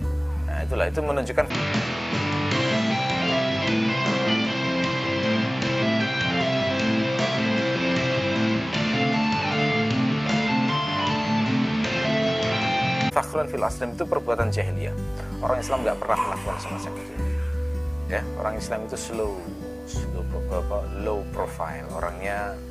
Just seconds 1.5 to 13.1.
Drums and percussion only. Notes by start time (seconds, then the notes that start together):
1.55 kick
1.74 snare, crash
2.13 snare
2.32 floor tom
2.51 kick, crash
2.90 crash
3.10 kick
3.28 crash
3.67 kick, crash
4.06 snare, crash
4.45 crash
4.83 kick, crash
5.23 crash
5.62 kick, crash
6.01 crash
6.21 kick
6.41 crash
6.80 kick, crash
7.19 snare, crash
7.58 crash
7.96 kick, crash
8.36 crash
8.74 kick, crash
9.13 crash
9.32 kick
9.52 crash
9.90 kick, crash
10.29 snare, crash
10.68 crash
11.07 kick, crash
11.46 crash
11.84 kick, crash
12.23 crash
12.43 kick
12.61 crash
13.01 kick, crash